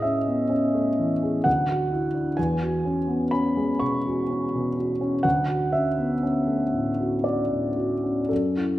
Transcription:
0, 0, Header, 1, 2, 480
1, 0, Start_track
1, 0, Tempo, 934579
1, 1219, Time_signature, 3, 2, 24, 8
1, 1704, Tempo, 964630
1, 2664, Tempo, 983607
1, 3144, Tempo, 1039861
1, 4321, End_track
2, 0, Start_track
2, 0, Title_t, "Grand piano"
2, 0, Program_c, 0, 0
2, 0, Control_c, 0, 64, 127
2, 0, Note_on_c, 0, 45, 42
2, 0, Note_on_c, 0, 68, 30
2, 0, Note_on_c, 0, 75, 66
2, 12, Note_on_c, 0, 76, 52
2, 20, Note_on_c, 0, 61, 34
2, 90, Note_off_c, 0, 68, 0
2, 137, Note_on_c, 0, 59, 26
2, 218, Note_off_c, 0, 61, 0
2, 255, Note_on_c, 0, 61, 36
2, 264, Note_off_c, 0, 59, 0
2, 383, Note_on_c, 0, 57, 33
2, 455, Note_off_c, 0, 61, 0
2, 508, Note_on_c, 0, 52, 31
2, 578, Note_off_c, 0, 57, 0
2, 630, Note_on_c, 0, 68, 34
2, 700, Note_off_c, 0, 52, 0
2, 724, Note_off_c, 0, 45, 0
2, 739, Note_on_c, 0, 78, 64
2, 742, Note_off_c, 0, 76, 0
2, 747, Note_on_c, 0, 38, 39
2, 749, Note_off_c, 0, 68, 0
2, 758, Control_c, 0, 64, 0
2, 761, Note_off_c, 0, 75, 0
2, 844, Control_c, 0, 64, 127
2, 871, Note_on_c, 0, 66, 36
2, 987, Note_on_c, 0, 64, 33
2, 1057, Note_off_c, 0, 66, 0
2, 1102, Note_on_c, 0, 62, 28
2, 1173, Note_off_c, 0, 64, 0
2, 1204, Note_off_c, 0, 38, 0
2, 1215, Note_off_c, 0, 78, 0
2, 1216, Note_on_c, 0, 80, 67
2, 1219, Note_off_c, 0, 62, 0
2, 1226, Note_on_c, 0, 40, 42
2, 1228, Control_c, 0, 64, 0
2, 1312, Control_c, 0, 64, 127
2, 1346, Note_on_c, 0, 66, 33
2, 1464, Note_on_c, 0, 61, 31
2, 1534, Note_off_c, 0, 66, 0
2, 1579, Note_on_c, 0, 59, 30
2, 1656, Note_off_c, 0, 61, 0
2, 1701, Note_off_c, 0, 80, 0
2, 1701, Note_on_c, 0, 83, 63
2, 1703, Note_off_c, 0, 59, 0
2, 1706, Note_on_c, 0, 61, 37
2, 1829, Note_on_c, 0, 56, 33
2, 1901, Note_off_c, 0, 61, 0
2, 1942, Note_on_c, 0, 85, 64
2, 1947, Note_off_c, 0, 83, 0
2, 1952, Note_on_c, 0, 47, 30
2, 2024, Note_off_c, 0, 56, 0
2, 2076, Note_on_c, 0, 66, 31
2, 2145, Note_off_c, 0, 47, 0
2, 2192, Note_on_c, 0, 61, 33
2, 2265, Note_off_c, 0, 66, 0
2, 2315, Note_on_c, 0, 47, 33
2, 2381, Note_off_c, 0, 61, 0
2, 2424, Note_off_c, 0, 85, 0
2, 2426, Note_on_c, 0, 66, 33
2, 2500, Note_off_c, 0, 47, 0
2, 2546, Note_on_c, 0, 61, 35
2, 2615, Note_off_c, 0, 66, 0
2, 2647, Note_off_c, 0, 40, 0
2, 2655, Note_on_c, 0, 78, 62
2, 2663, Note_on_c, 0, 38, 41
2, 2664, Note_off_c, 0, 61, 0
2, 2671, Control_c, 0, 64, 0
2, 2750, Control_c, 0, 64, 127
2, 2781, Note_on_c, 0, 66, 31
2, 2897, Note_off_c, 0, 78, 0
2, 2898, Note_on_c, 0, 76, 58
2, 2903, Note_on_c, 0, 61, 31
2, 2974, Note_off_c, 0, 66, 0
2, 3024, Note_on_c, 0, 59, 26
2, 3096, Note_off_c, 0, 61, 0
2, 3145, Note_off_c, 0, 59, 0
2, 3145, Note_on_c, 0, 61, 30
2, 3256, Note_on_c, 0, 57, 30
2, 3331, Note_off_c, 0, 61, 0
2, 3377, Note_on_c, 0, 45, 31
2, 3447, Note_off_c, 0, 57, 0
2, 3500, Note_on_c, 0, 66, 31
2, 3568, Note_off_c, 0, 45, 0
2, 3610, Note_on_c, 0, 74, 49
2, 3615, Note_off_c, 0, 76, 0
2, 3615, Note_on_c, 0, 61, 28
2, 3690, Note_off_c, 0, 66, 0
2, 3737, Note_on_c, 0, 45, 29
2, 3808, Note_off_c, 0, 61, 0
2, 3854, Note_on_c, 0, 66, 29
2, 3930, Note_off_c, 0, 45, 0
2, 3978, Note_on_c, 0, 61, 28
2, 4050, Note_off_c, 0, 66, 0
2, 4081, Note_off_c, 0, 38, 0
2, 4094, Note_on_c, 0, 69, 46
2, 4097, Note_off_c, 0, 74, 0
2, 4100, Note_off_c, 0, 61, 0
2, 4102, Note_on_c, 0, 42, 31
2, 4110, Control_c, 0, 64, 0
2, 4210, Control_c, 0, 64, 127
2, 4224, Note_on_c, 0, 64, 24
2, 4321, Note_off_c, 0, 42, 0
2, 4321, Note_off_c, 0, 64, 0
2, 4321, Note_off_c, 0, 69, 0
2, 4321, End_track
0, 0, End_of_file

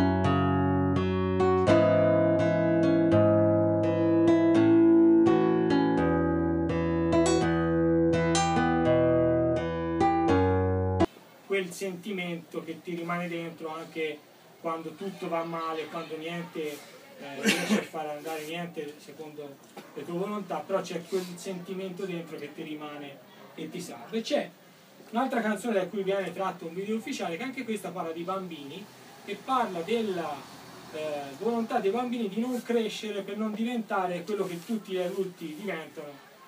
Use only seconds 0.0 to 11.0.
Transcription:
0, 0, Header, 1, 2, 480
1, 0, Start_track
1, 0, Tempo, 716589
1, 1126, Time_signature, 4, 2, 24, 8
1, 7399, End_track
2, 0, Start_track
2, 0, Title_t, "Nylon-string guitar"
2, 0, Program_c, 0, 24
2, 0, Note_on_c, 0, 42, 70
2, 0, Note_on_c, 0, 54, 58
2, 0, Note_on_c, 0, 61, 62
2, 0, Note_on_c, 0, 64, 57
2, 163, Note_on_c, 0, 49, 66
2, 635, Note_off_c, 0, 54, 0
2, 643, Note_on_c, 0, 54, 57
2, 644, Note_off_c, 0, 49, 0
2, 933, Note_off_c, 0, 64, 0
2, 936, Note_on_c, 0, 66, 59
2, 1099, Note_off_c, 0, 42, 0
2, 1102, Note_off_c, 0, 54, 0
2, 1103, Note_off_c, 0, 66, 0
2, 1117, Note_on_c, 0, 44, 75
2, 1123, Note_on_c, 0, 52, 62
2, 1129, Note_on_c, 0, 59, 60
2, 1130, Note_off_c, 0, 61, 0
2, 1132, Note_on_c, 0, 61, 60
2, 1136, Note_on_c, 0, 64, 68
2, 1598, Note_off_c, 0, 52, 0
2, 1600, Note_on_c, 0, 52, 58
2, 1604, Note_off_c, 0, 64, 0
2, 1607, Note_on_c, 0, 64, 52
2, 1893, Note_off_c, 0, 61, 0
2, 1896, Note_on_c, 0, 61, 63
2, 2079, Note_off_c, 0, 44, 0
2, 2087, Note_on_c, 0, 44, 67
2, 2565, Note_off_c, 0, 52, 0
2, 2568, Note_on_c, 0, 52, 58
2, 2861, Note_off_c, 0, 64, 0
2, 2863, Note_on_c, 0, 64, 59
2, 3023, Note_off_c, 0, 44, 0
2, 3023, Note_off_c, 0, 61, 0
2, 3024, Note_off_c, 0, 59, 0
2, 3045, Note_on_c, 0, 45, 78
2, 3048, Note_on_c, 0, 61, 63
2, 3520, Note_off_c, 0, 52, 0
2, 3522, Note_on_c, 0, 52, 55
2, 3525, Note_off_c, 0, 64, 0
2, 3528, Note_on_c, 0, 66, 58
2, 3811, Note_off_c, 0, 61, 0
2, 3819, Note_on_c, 0, 61, 62
2, 4002, Note_on_c, 0, 40, 63
2, 4005, Note_off_c, 0, 45, 0
2, 4480, Note_off_c, 0, 52, 0
2, 4483, Note_on_c, 0, 52, 55
2, 4769, Note_off_c, 0, 66, 0
2, 4772, Note_on_c, 0, 64, 59
2, 4861, Note_off_c, 0, 64, 0
2, 4861, Note_on_c, 0, 66, 52
2, 4945, Note_off_c, 0, 61, 0
2, 4956, Note_off_c, 0, 40, 0
2, 4961, Note_off_c, 0, 66, 0
2, 4964, Note_on_c, 0, 40, 73
2, 4969, Note_on_c, 0, 59, 58
2, 5442, Note_off_c, 0, 52, 0
2, 5444, Note_on_c, 0, 52, 59
2, 5450, Note_on_c, 0, 64, 57
2, 5592, Note_off_c, 0, 64, 0
2, 5592, Note_on_c, 0, 67, 51
2, 5727, Note_off_c, 0, 59, 0
2, 5735, Note_on_c, 0, 59, 60
2, 5929, Note_on_c, 0, 47, 65
2, 6402, Note_off_c, 0, 52, 0
2, 6405, Note_on_c, 0, 52, 60
2, 6407, Note_off_c, 0, 47, 0
2, 6694, Note_off_c, 0, 67, 0
2, 6702, Note_on_c, 0, 67, 59
2, 6866, Note_off_c, 0, 67, 0
2, 6883, Note_off_c, 0, 40, 0
2, 6886, Note_off_c, 0, 59, 0
2, 6886, Note_on_c, 0, 42, 75
2, 6892, Note_on_c, 0, 61, 65
2, 6906, Note_off_c, 0, 52, 0
2, 7367, Note_on_c, 0, 54, 61
2, 7370, Note_on_c, 0, 64, 58
2, 7399, Note_off_c, 0, 42, 0
2, 7399, Note_off_c, 0, 54, 0
2, 7399, Note_off_c, 0, 61, 0
2, 7399, Note_off_c, 0, 64, 0
2, 7399, End_track
0, 0, End_of_file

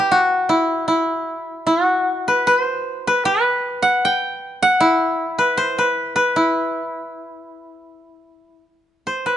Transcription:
0, 0, Header, 1, 2, 480
1, 0, Start_track
1, 0, Tempo, 784314
1, 57, Time_signature, 2, 2, 24, 8
1, 1979, Tempo, 770218
1, 4379, Tempo, 788436
1, 5768, End_track
2, 0, Start_track
2, 0, Title_t, "Koto"
2, 0, Program_c, 0, 107
2, 0, Note_on_c, 0, 64, 89
2, 0, Note_on_c, 0, 67, 72
2, 0, Note_on_c, 0, 71, 88
2, 70, Note_on_c, 0, 66, 91
2, 107, Note_off_c, 0, 67, 0
2, 298, Note_off_c, 0, 64, 0
2, 301, Note_on_c, 0, 64, 75
2, 535, Note_off_c, 0, 64, 0
2, 537, Note_on_c, 0, 64, 75
2, 685, Note_off_c, 0, 71, 0
2, 1017, Note_off_c, 0, 66, 0
2, 1019, Note_on_c, 0, 66, 85
2, 1394, Note_on_c, 0, 71, 82
2, 1511, Note_off_c, 0, 71, 0
2, 1511, Note_on_c, 0, 71, 88
2, 1591, Note_off_c, 0, 71, 0
2, 1591, Note_on_c, 0, 72, 88
2, 1881, Note_on_c, 0, 71, 83
2, 1918, Note_off_c, 0, 72, 0
2, 1922, Note_off_c, 0, 64, 0
2, 1988, Note_off_c, 0, 71, 0
2, 1991, Note_on_c, 0, 71, 99
2, 2318, Note_off_c, 0, 66, 0
2, 2347, Note_on_c, 0, 78, 89
2, 2487, Note_on_c, 0, 79, 95
2, 2524, Note_off_c, 0, 78, 0
2, 2846, Note_on_c, 0, 78, 99
2, 2883, Note_off_c, 0, 79, 0
2, 2958, Note_on_c, 0, 64, 99
2, 3098, Note_off_c, 0, 71, 0
2, 3320, Note_on_c, 0, 71, 85
2, 3438, Note_on_c, 0, 72, 92
2, 3475, Note_off_c, 0, 71, 0
2, 3569, Note_on_c, 0, 71, 84
2, 3606, Note_off_c, 0, 72, 0
2, 3714, Note_off_c, 0, 78, 0
2, 3798, Note_off_c, 0, 71, 0
2, 3801, Note_on_c, 0, 71, 87
2, 3926, Note_off_c, 0, 64, 0
2, 3928, Note_on_c, 0, 64, 82
2, 4895, Note_off_c, 0, 71, 0
2, 5317, Note_off_c, 0, 64, 0
2, 5586, Note_on_c, 0, 72, 65
2, 5703, Note_on_c, 0, 71, 68
2, 5739, Note_off_c, 0, 72, 0
2, 5768, Note_off_c, 0, 71, 0
2, 5768, End_track
0, 0, End_of_file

